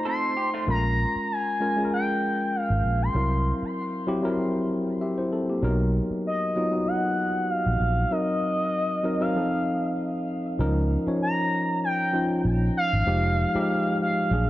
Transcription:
Already playing: tine electric piano A3 D#4 F4 C5
0.05 clean electric guitar C4 A4, analog synth lead C6
0.37 clean electric guitar G4
0.54 clean electric guitar A3 F4
0.67 fingered electric bass A#1, tine electric piano G#3 C#4 F4 A#4, analog synth lead A#5
1.16 muted fingered electric bass stroke
1.32 analog synth lead G#5
1.60 tine electric piano G#3 C#4 F4 A#4
1.77 tine electric piano G#3 C#4 F4 G#4
1.85 tine electric piano A#4
1.94 analog synth lead G5
2.56 analog synth lead F5
2.70 fingered electric bass G#1
2.84 fingered electric bass A#1
3.02 analog synth lead C6
3.14 fingered electric bass C2, tine electric piano F#3 C4 E4 A#4
3.63 muted fingered electric bass stroke
4.07 tine electric piano F#3 C4 E4 G4
4.23 tine electric piano F#3 C4 E4 A#4
5.01 tine electric piano G4 E5
5.18 tine electric piano E4 C5
5.33 tine electric piano C4 A4
5.50 tine electric piano A#3 G4
5.63 fingered electric bass B1, tine electric piano F#3 B3 D#4 A#4
6.10 muted fingered electric bass stroke
6.27 analog synth lead D#5
6.56 tine electric piano F#3 B3 D#4 F4
6.72 tine electric piano F#3 B3 D#4 F#4
6.88 analog synth lead F#5
7.50 analog synth lead F5
7.66 fingered electric bass A#1
7.80 fingered electric bass A#1
8.11 tine electric piano F#3 C4 D#4 A#4, analog synth lead D#5
9.03 tine electric piano F#3 C4 D#4 A#4
9.20 tine electric piano F#3 C4 D#4 A#4, analog synth lead F5
9.36 tine electric piano F3 C4 D#4 A4
10.59 fingered electric bass C#2, tine electric piano F3 C#4 D#4 A#4
11.07 tine electric piano F3 C#4 D#4 C#5, muted fingered electric bass stroke
11.22 analog synth lead A#5
11.84 analog synth lead G5
12.13 tine electric piano F3 C#4 D#4 F4
12.45 fingered electric bass A#1
12.77 analog synth lead F5
12.93 fingered electric bass G#1
13.06 fingered electric bass F1, tine electric piano F3 G#3 D#4 G4
13.54 tine electric piano F3 G#3 D#4 G4, muted fingered electric bass stroke
14.02 analog synth lead F5
14.31 fingered electric bass A#1, tine electric piano F#3 A#3 D4 G#4

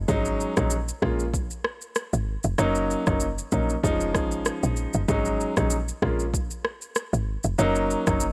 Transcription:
0.08 log drum bass G#1, grand piano F#3 G#3 C#4 D#4, kick, shaker
0.25 shaker
0.41 shaker
0.57 log drum bass A#1, grand piano F#3 G#3 C#4 D#4, kick, cross-stick, shaker
0.70 shaker
0.88 shaker
1.02 log drum bass A#1, grand piano G#3 A#3 C#4 F4, kick, cross-stick
1.19 shaker
1.34 kick, shaker
1.51 shaker
1.64 cross-stick
1.81 shaker
1.95 cross-stick, shaker
2.13 log drum bass G#1, shaker
2.43 log drum bass F1, shaker
2.58 log drum bass F#1, grand piano F#3 A#3 C#4 D#4, cross-stick, shaker
2.75 shaker
2.90 shaker
3.07 log drum bass F#1, grand piano F#3 A#3 C#4 D#4, kick, cross-stick, shaker
3.20 shaker
3.38 shaker
3.52 log drum bass A#1, grand piano F#3 A#3 C#4 D#4, kick, shaker
3.69 shaker
3.83 log drum bass F1, grand piano F3 G#3 C#4 D#4, kick, shaker
4.01 shaker
4.15 log drum bass G#1, kick, cross-stick, shaker
4.32 shaker
4.45 cross-stick, shaker
4.63 log drum bass A#1, shaker
4.76 shaker
4.93 log drum bass F#1, shaker
5.08 log drum bass G#1, grand piano F#3 G#3 C#4 D#4, kick, shaker
5.25 shaker
5.40 shaker
5.57 log drum bass A#1, grand piano F#3 G#3 C#4 D#4, kick, cross-stick, shaker
5.70 shaker
5.88 shaker
6.02 log drum bass A#1, grand piano G#3 A#3 C#4 F4, kick, cross-stick
6.20 shaker
6.34 kick, shaker
6.51 shaker
6.65 cross-stick
6.81 shaker
6.95 cross-stick, shaker
7.13 log drum bass G#1, shaker
7.43 log drum bass F1, shaker
7.58 log drum bass F#1, grand piano F#3 A#3 C#4 D#4, shaker
7.75 shaker
7.91 shaker
8.07 log drum bass F#1, grand piano F#3 A#3 C#4 D#4, kick, cross-stick, shaker
8.20 shaker

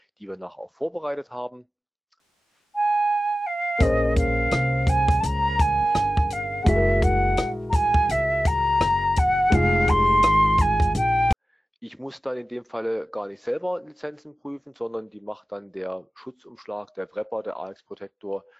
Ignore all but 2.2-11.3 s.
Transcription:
2.75 flute G#5
3.46 flute F5
3.78 upright bass A#1, grand piano A#3 C#4 G#4, flute D#5, kick, closed hi-hat
3.83 grand piano C5
4.16 flute F5, kick, closed hi-hat
4.51 upright bass C2, cross-stick, closed hi-hat
4.87 flute G#5, kick, closed hi-hat
5.08 kick, closed hi-hat
5.20 upright bass C#2, flute A5, closed hi-hat
5.25 flute A#5
5.59 flute G#5, kick, closed hi-hat
5.82 muted upright bass stroke
5.95 upright bass G1, cross-stick, closed hi-hat
6.17 kick
6.30 flute F5, closed hi-hat
6.62 grand piano G#3 E4, flute F#5
6.66 upright bass F#1, grand piano F#4 G#4, flute E5, kick, closed hi-hat
6.76 grand piano A#4
7.02 flute F#5, kick, closed hi-hat
7.37 upright bass A#1, cross-stick, closed hi-hat
7.69 flute A#5, kick
7.73 flute G#5, closed hi-hat
7.94 kick
8.09 upright bass C#2, flute E5, closed hi-hat
8.45 flute A#5, kick, closed hi-hat
8.81 upright bass F#1, cross-stick, closed hi-hat
9.16 flute F#5, kick, closed hi-hat
9.50 upright bass F1, grand piano G#3 D#4 F4, flute F5, kick, closed hi-hat
9.55 grand piano G#4
9.88 flute C6, kick, closed hi-hat
10.23 upright bass G#1, cross-stick, closed hi-hat
10.58 flute G#5, kick, closed hi-hat
10.80 kick, closed hi-hat
10.95 upright bass A#1, flute G5, closed hi-hat

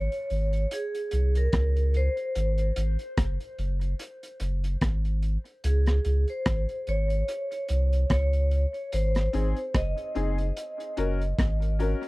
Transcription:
Already playing: vibraphone C#5
0.12 closed hi-hat
0.30 sub bass G#1, closed hi-hat
0.53 closed hi-hat
0.71 vibraphone G#4, closed hi-hat
0.95 closed hi-hat
1.11 sub bass C2, closed hi-hat
1.35 vibraphone A#4, closed hi-hat
1.53 sub bass C#2, kick, cross-stick, closed hi-hat
1.76 closed hi-hat
1.94 vibraphone C5, closed hi-hat
2.17 closed hi-hat
2.35 sub bass G#1, closed hi-hat
2.58 closed hi-hat
2.76 sub bass G#1, closed hi-hat
2.99 closed hi-hat
3.17 sub bass F#1, kick, cross-stick, closed hi-hat
3.40 closed hi-hat
3.59 sub bass F#1, closed hi-hat
3.81 closed hi-hat
3.99 closed hi-hat
4.23 closed hi-hat
4.40 sub bass F#1, closed hi-hat
4.64 closed hi-hat
4.81 sub bass G#1, kick, cross-stick, closed hi-hat
5.05 closed hi-hat
5.23 closed hi-hat
5.45 closed hi-hat
5.64 sub bass C#2, vibraphone G#4, closed hi-hat
5.86 cross-stick, closed hi-hat
6.05 sub bass C#2, closed hi-hat
6.28 vibraphone C5, closed hi-hat
6.46 sub bass G#1, kick, cross-stick, closed hi-hat
6.69 closed hi-hat
6.87 sub bass G#1, vibraphone C#5, closed hi-hat
7.10 closed hi-hat
7.28 closed hi-hat
7.52 closed hi-hat
7.68 sub bass C2, closed hi-hat
7.93 closed hi-hat
8.10 sub bass C#2, vibraphone C#5, kick, cross-stick, closed hi-hat
8.33 closed hi-hat
8.51 closed hi-hat
8.74 closed hi-hat
8.92 sub bass G#1, vibraphone C5, closed hi-hat
9.15 cross-stick, closed hi-hat
9.33 sub bass G#1, upright piano C4 D#4 G#4, closed hi-hat
9.56 closed hi-hat
9.74 sub bass F#1, vibraphone D#5, kick, cross-stick, closed hi-hat
9.97 closed hi-hat
10.15 sub bass F#1, upright piano C4 D#4 G#4, closed hi-hat
10.38 upright piano D#4 G#4, closed hi-hat
10.57 closed hi-hat
10.80 closed hi-hat
10.97 sub bass F#1, upright piano C#4 F#4 A#4, closed hi-hat
11.21 closed hi-hat
11.38 sub bass G#1, kick, cross-stick, closed hi-hat
11.62 closed hi-hat
11.79 upright piano C#4 F#4 A#4, closed hi-hat
12.03 closed hi-hat

